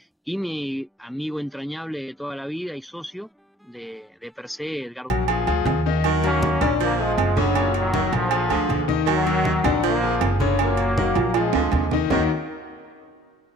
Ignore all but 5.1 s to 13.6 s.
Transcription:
5.10 5.44 A#1 loud
5.10 5.22 F#3 medium
5.10 5.22 F#4 medium
5.10 5.22 A#4 medium
5.10 low agogo medium
5.28 5.44 F3 medium
5.28 5.44 F4 medium
5.28 5.45 G#4 medium
5.28 high conga soft
5.28 low agogo loud
5.47 5.65 D2 medium
5.47 5.78 F3 medium
5.47 5.79 F4 medium
5.47 5.79 G#4 medium
5.47 high conga soft
5.47 low agogo medium
5.65 6.55 D#2 loud
5.65 high conga medium
5.65 low timbale medium
5.65 low agogo medium
5.86 6.01 D#3 medium
5.86 6.01 D#4 medium
5.86 6.01 D#5 medium
6.04 6.50 D#3 loud
6.04 6.20 F#3 medium
6.04 6.20 F#4 medium
6.04 6.21 A#4 medium
6.04 high conga soft
6.04 low agogo loud
6.23 6.55 F#3 medium
6.23 6.59 A#3 medium
6.23 6.60 C#4 loud
6.23 6.55 F#4 medium
6.23 6.55 A#4 medium
6.23 high conga soft
6.23 low agogo medium
6.43 high conga loud
6.61 7.14 A#1 loud
6.61 6.92 D3 medium
6.61 6.71 A#3 medium
6.61 6.71 C#4 medium
6.61 6.93 D4 loud
6.61 6.93 D5 loud
6.61 high conga soft
6.61 low conga medium
6.61 low agogo loud
6.80 7.12 F3 loud
6.80 6.98 F3 medium
6.80 6.99 A#3 loud
6.80 high conga soft
6.80 low agogo medium
6.99 7.30 F3 medium
6.99 7.38 F3 medium
6.99 7.38 G#3 loud
6.99 7.30 F4 medium
6.99 7.30 G#4 medium
6.99 high conga soft
7.18 8.07 F#1 loud
7.18 high conga soft
7.18 low timbale medium
7.18 low agogo loud
7.37 7.53 C#3 medium
7.37 7.75 C#3 medium
7.37 7.69 D3 medium
7.37 7.76 F#3 loud
7.37 7.53 C#4 medium
7.37 7.53 C#5 medium
7.37 high conga medium
7.55 7.87 A#2 medium
7.55 7.87 C#4 medium
7.55 7.87 C#5 medium
7.55 high conga soft
7.55 low agogo loud
7.74 8.11 D#3 medium
7.74 8.11 F#3 medium
7.74 high conga soft
7.74 low agogo medium
7.94 8.14 D#3 medium
7.94 8.25 F#3 medium
7.94 8.25 F#4 medium
7.94 8.25 A#4 medium
7.94 high conga loud
8.13 8.48 A#1 loud
8.13 8.85 D3 medium
8.13 8.85 F3 loud
8.13 high conga soft
8.13 low agogo medium
8.31 8.47 F3 medium
8.31 8.47 F4 medium
8.31 8.47 G#4 medium
8.31 high conga soft
8.31 low agogo loud
8.49 8.68 D2 medium
8.49 8.82 D3 medium
8.49 8.82 F3 medium
8.49 8.82 F4 medium
8.49 8.82 G#4 medium
8.49 high conga soft
8.49 low agogo loud
8.69 9.58 D#2 loud
8.69 high conga medium
8.69 low agogo medium
8.88 9.04 D#3 medium
8.88 9.04 D#4 medium
8.88 9.04 D#5 loud
8.88 high conga medium
9.06 9.52 D#3 loud
9.06 9.80 D#3 medium
9.06 9.23 F#3 medium
9.06 9.23 F#4 medium
9.06 9.23 A#4 medium
9.06 high conga soft
9.06 low agogo loud
9.10 9.81 F#3 loud
9.26 9.58 F#3 medium
9.26 9.58 F#4 medium
9.26 9.58 A#4 medium
9.26 high conga soft
9.26 low agogo medium
9.45 high conga medium
9.64 10.17 A#1 loud
9.64 9.96 D3 loud
9.64 9.96 D4 loud
9.64 9.96 D5 medium
9.64 high conga soft
9.64 low conga loud
9.64 low agogo loud
9.83 10.15 F3 loud
9.83 10.29 F3 medium
9.83 10.30 A#3 loud
9.83 high conga soft
9.83 low agogo medium
10.02 10.33 F3 medium
10.02 10.34 F4 medium
10.02 10.34 G#4 medium
10.02 high conga soft
10.21 11.10 F#1 loud
10.21 high conga soft
10.21 low timbale medium
10.21 low agogo loud
10.40 10.56 C#3 medium
10.40 10.72 D3 medium
10.40 10.56 C#4 medium
10.40 10.56 C#5 medium
10.40 high conga medium
10.59 10.91 A#2 medium
10.59 11.32 F#3 medium
10.59 11.32 A#3 loud
10.59 10.91 C#4 medium
10.59 10.91 C#5 medium
10.59 high conga soft
10.59 low agogo loud
10.77 high conga soft
10.77 low agogo medium
10.97 11.17 D#3 medium
10.97 11.29 F#3 medium
10.97 11.29 F#4 medium
10.97 11.29 A#4 medium
10.97 high conga loud
11.15 11.51 A#1 loud
11.15 high conga soft
11.15 high timbale medium
11.15 low agogo medium
11.34 11.51 F3 medium
11.34 11.89 F3 medium
11.34 11.89 G#3 medium
11.34 11.51 F4 medium
11.34 11.52 G#4 medium
11.34 high conga soft
11.34 high timbale medium
11.34 low agogo loud
11.53 11.71 D2 medium
11.53 11.86 D3 medium
11.53 11.85 F3 medium
11.53 11.85 F4 medium
11.53 11.86 G#4 medium
11.53 high conga soft
11.53 low timbale loud
11.53 low agogo medium
11.72 12.06 D#2 medium
11.72 high conga medium
11.72 low timbale medium
11.72 low agogo medium
11.91 12.08 D#3 medium
11.91 12.08 D#4 medium
11.91 12.08 D#5 loud
11.91 high conga medium
11.91 low timbale medium
12.10 12.28 D#2 loud
12.10 12.28 D#3 medium
12.10 12.24 D#3 medium
12.10 12.29 D#3 medium
12.10 12.29 A#3 medium
12.10 12.29 C#4 medium
12.10 12.29 D#4 medium
12.10 12.29 F#4 medium
12.10 12.29 A#4 loud
12.10 low conga loud
12.10 low timbale loud

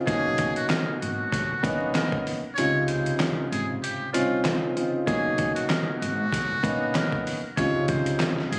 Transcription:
0.06 0.56 B1 loud
0.06 1.52 B2 medium
0.06 1.52 A#3 medium
0.06 1.53 C#4 medium
0.06 1.53 D#4 loud
0.06 0.53 G#4 medium
0.06 kick loud
0.06 closed hi-hat medium
0.38 kick medium
0.38 closed hi-hat medium
0.56 0.69 F#4 medium
0.56 closed hi-hat medium
0.69 0.98 A#4 medium
0.69 snare loud
0.69 clap medium
0.69 closed hi-hat medium
1.00 1.26 G#1 medium
1.00 1.90 F#4 medium
1.00 closed hi-hat medium
1.32 kick medium
1.32 snare soft
1.32 closed hi-hat loud
1.51 muted upright bass stroke soft
1.63 2.02 A#1 medium
1.63 2.36 A#3 medium
1.63 2.36 B3 loud
1.63 2.36 C#4 medium
1.63 2.37 D#4 loud
1.63 kick medium
1.63 closed hi-hat medium
1.94 2.23 A#4 medium
1.94 snare loud
1.94 clap medium
1.94 closed hi-hat medium
2.12 kick medium
2.27 open hi-hat medium
2.55 3.06 C#2 loud
2.55 4.03 C3 medium
2.55 4.03 C#3 medium
2.55 4.03 D#4 medium
2.55 4.03 F4 loud
2.55 2.84 C#5 loud
2.55 closed hi-hat medium
2.87 3.16 C5 medium
2.87 closed hi-hat medium
3.06 closed hi-hat medium
3.20 snare loud
3.20 clap medium
3.20 closed hi-hat medium
3.52 3.76 G#1 loud
3.52 3.67 G#4 medium
3.52 closed hi-hat medium
3.83 4.11 G4 medium
3.83 closed hi-hat loud
4.01 muted upright bass stroke soft
4.13 4.52 C2 medium
4.13 4.72 C4 medium
4.13 4.72 C#4 medium
4.13 4.72 D#4 medium
4.13 4.41 F4 medium
4.13 4.72 F4 loud
4.13 closed hi-hat medium
4.45 snare loud
4.45 clap medium
4.45 closed hi-hat medium
4.75 5.05 C#3 medium
4.75 5.05 C4 medium
4.75 5.05 D#4 medium
4.75 5.05 F4 medium
4.75 closed hi-hat medium
5.07 5.56 B1 loud
5.07 6.53 B2 medium
5.07 6.53 A#3 medium
5.07 6.53 C#4 medium
5.07 6.53 D#4 loud
5.07 5.53 G#4 medium
5.07 kick loud
5.07 closed hi-hat medium
5.38 kick medium
5.38 closed hi-hat medium
5.55 5.68 F#4 medium
5.55 closed hi-hat medium
5.69 5.98 A#4 medium
5.69 snare loud
5.69 clap medium
5.69 closed hi-hat medium
6.00 6.26 G#1 medium
6.00 6.90 F#4 medium
6.00 closed hi-hat medium
6.33 kick medium
6.33 snare soft
6.33 closed hi-hat loud
6.51 muted upright bass stroke soft
6.63 7.02 A#1 medium
6.63 7.36 A#3 medium
6.63 7.36 B3 loud
6.63 7.37 C#4 medium
6.63 7.37 D#4 loud
6.63 kick medium
6.63 closed hi-hat medium
6.95 7.23 A#4 medium
6.95 snare loud
6.95 clap medium
6.95 closed hi-hat medium
7.12 kick medium
7.27 open hi-hat medium
7.57 8.06 C#2 loud
7.57 8.58 C3 medium
7.57 8.58 C#3 medium
7.57 8.58 D#4 medium
7.57 8.58 F4 loud
7.57 7.85 C#5 loud
7.57 kick loud
7.57 closed hi-hat medium
7.88 8.17 C5 medium
7.88 kick medium
7.88 closed hi-hat medium
8.06 closed hi-hat medium
8.20 snare loud
8.20 clap medium
8.20 closed hi-hat medium
8.39 snare soft
8.51 8.58 G#1 loud
8.51 8.58 G#4 medium
8.51 closed hi-hat medium

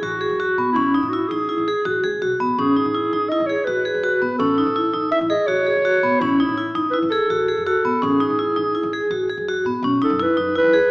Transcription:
0.00 0.24 A1 medium
0.00 0.70 F#4 medium
0.00 0.18 F#4 medium
0.21 0.36 G#4 medium
0.29 0.51 F#2 medium
0.40 0.55 F#4 medium
0.57 0.65 A2 medium
0.57 0.73 B3 medium
0.72 0.97 A1 medium
0.72 1.11 E4 medium
0.76 0.91 C#4 medium
0.95 1.09 D#4 medium
1.03 1.24 A2 medium
1.09 1.30 F#4 medium
1.13 1.28 E4 medium
1.28 1.45 A1 medium
1.28 1.46 D#4 medium
1.28 2.02 G#4 medium
1.49 1.64 E4 medium
1.58 1.72 A1 medium
1.68 1.82 G#4 medium
1.85 2.00 A1 medium
1.85 2.00 F#4 medium
2.03 2.20 C#2 medium
2.03 2.18 G#4 medium
2.22 2.38 B1 medium
2.22 2.37 F#4 medium
2.40 2.56 A1 medium
2.40 2.55 B3 medium
2.58 2.80 A1 medium
2.58 2.73 C#4 medium
2.58 3.30 G#4 medium
2.77 2.91 D#4 medium
2.85 3.07 A2 medium
2.95 3.09 E4 medium
3.13 3.27 A1 medium
3.13 3.28 D#4 medium
3.29 3.46 E4 medium
3.29 3.48 D#5 medium
3.40 3.54 A1 medium
3.46 3.64 G#4 medium
3.46 3.66 C#5 medium
3.65 3.89 A1 medium
3.65 3.82 F#4 medium
3.65 4.38 B4 medium
3.85 4.00 G#4 medium
3.94 4.16 F#2 medium
4.03 4.18 F#4 medium
4.22 4.29 A2 medium
4.22 4.36 B3 medium
4.38 4.61 A1 medium
4.38 4.55 C#4 medium
4.38 5.07 A4 medium
4.58 4.73 D#4 medium
4.67 4.88 A2 medium
4.76 4.91 E4 medium
4.94 5.08 A1 medium
4.94 5.09 D#4 medium
5.11 5.27 E4 medium
5.11 5.20 E5 medium
5.21 5.35 A1 medium
5.30 5.45 G#4 medium
5.30 5.48 D#5 medium
5.47 5.70 A1 medium
5.47 5.63 F#4 medium
5.47 6.21 C#5 medium
5.67 5.82 G#4 medium
5.76 5.97 D#2 medium
5.85 6.00 F#4 medium
6.03 6.10 A2 medium
6.03 6.18 B3 medium
6.20 6.43 A1 medium
6.20 6.36 C#4 medium
6.20 6.75 E4 medium
6.40 6.54 D#4 medium
6.49 6.70 A2 medium
6.58 6.72 E4 medium
6.75 6.90 A1 medium
6.75 6.90 D#4 medium
6.90 7.08 E4 medium
6.90 6.99 B4 medium
7.02 7.17 A1 medium
7.10 7.27 G#4 medium
7.10 7.61 A4 medium
7.30 7.51 A1 medium
7.30 7.45 F#4 medium
7.48 7.63 G#4 medium
7.57 7.79 F#2 medium
7.65 7.81 F#4 medium
7.65 8.03 A4 medium
7.84 7.91 A2 medium
7.84 7.99 B3 medium
8.02 8.24 A1 medium
8.02 8.17 C#4 medium
8.02 9.47 G#4 medium
8.20 8.35 D#4 medium
8.30 8.51 A2 medium
8.39 8.53 E4 medium
8.56 8.71 A1 medium
8.56 8.71 D#4 medium
8.75 8.90 E4 medium
8.83 8.98 A1 medium
8.93 9.08 G#4 medium
9.10 9.32 A1 medium
9.10 9.26 F#4 medium
9.30 9.44 G#4 medium
9.37 9.59 F#2 medium
9.49 9.63 F#4 medium
9.65 9.72 A2 medium
9.65 9.81 B3 medium
9.83 9.97 B1 medium
9.83 9.99 C#4 medium
10.02 10.16 D#4 medium
10.02 10.24 A4 medium
10.10 10.24 F#2 medium
10.20 10.34 E4 medium
10.20 10.57 B4 medium
10.37 10.59 F#2 medium
10.37 10.52 D#4 medium
10.55 10.70 E4 medium
10.55 10.91 B4 medium
10.64 10.79 F#2 medium
10.74 10.88 G#4 medium

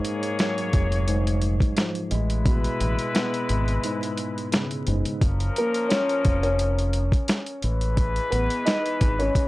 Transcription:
0.00 1.07 G#2 loud
0.00 1.72 A#3 medium
0.00 1.72 G#4 medium
0.00 1.72 C#5 loud
0.05 closed hi-hat medium
0.23 closed hi-hat medium
0.39 2.11 F#3 medium
0.39 snare loud
0.39 closed hi-hat medium
0.58 closed hi-hat medium
0.73 1.57 F1 loud
0.73 kick loud
0.73 closed hi-hat medium
0.92 closed hi-hat soft
1.08 2.11 G#2 loud
1.08 closed hi-hat loud
1.27 closed hi-hat medium
1.42 closed hi-hat medium
1.60 kick loud
1.60 closed hi-hat soft
1.77 2.11 F3 medium
1.77 snare loud
1.77 closed hi-hat loud
1.95 closed hi-hat medium
2.11 2.66 A1 loud
2.11 3.83 G#3 medium
2.11 4.83 G#3 medium
2.11 4.83 E4 medium
2.11 4.83 B4 loud
2.11 closed hi-hat medium
2.30 closed hi-hat medium
2.45 4.18 B2 loud
2.45 kick loud
2.45 closed hi-hat loud
2.64 closed hi-hat medium
2.81 2.96 A1 loud
2.81 closed hi-hat medium
2.99 closed hi-hat medium
3.14 4.87 B3 medium
3.14 snare loud
3.14 closed hi-hat medium
3.34 closed hi-hat medium
3.49 3.77 G#1 loud
3.49 closed hi-hat medium
3.68 closed hi-hat soft
3.84 4.86 G#2 loud
3.84 closed hi-hat medium
4.03 closed hi-hat medium
4.17 closed hi-hat medium
4.38 closed hi-hat soft
4.52 5.21 C#3 medium
4.52 snare loud
4.52 closed hi-hat loud
4.71 closed hi-hat medium
4.87 5.02 F#1 medium
4.87 5.21 G#2 medium
4.87 closed hi-hat medium
5.05 closed hi-hat medium
5.21 5.49 F#1 loud
5.21 7.25 F3 medium
5.21 7.25 C#4 loud
5.21 7.25 A#4 loud
5.21 kick loud
5.21 closed hi-hat loud
5.40 closed hi-hat medium
5.56 5.89 A#3 medium
5.56 5.88 A#4 medium
5.56 closed hi-hat medium
5.74 closed hi-hat medium
5.89 6.40 C#4 medium
5.89 6.40 C#5 medium
5.89 snare loud
5.89 closed hi-hat medium
6.09 closed hi-hat medium
6.25 7.09 F1 loud
6.25 kick loud
6.25 closed hi-hat medium
6.43 7.93 C#4 medium
6.43 7.93 C#5 medium
6.43 closed hi-hat soft
6.59 closed hi-hat medium
6.79 closed hi-hat medium
6.93 closed hi-hat medium
7.12 kick loud
7.12 closed hi-hat soft
7.28 snare loud
7.28 closed hi-hat loud
7.46 closed hi-hat soft
7.62 8.18 A1 loud
7.62 9.47 E3 medium
7.62 9.47 G#3 medium
7.62 9.47 B4 loud
7.62 closed hi-hat medium
7.81 closed hi-hat medium
7.97 kick loud
7.97 closed hi-hat loud
8.16 closed hi-hat medium
8.30 8.47 A1 loud
8.30 8.63 B3 medium
8.30 8.62 B4 medium
8.30 closed hi-hat medium
8.50 closed hi-hat medium
8.65 9.16 D#4 medium
8.65 9.16 D#5 medium
8.65 snare loud
8.65 closed hi-hat medium
8.86 closed hi-hat medium
9.01 9.28 G#1 medium
9.01 kick loud
9.01 closed hi-hat medium
9.19 9.47 C#4 medium
9.19 9.47 C#5 medium
9.19 closed hi-hat soft
9.35 kick loud
9.35 closed hi-hat loud

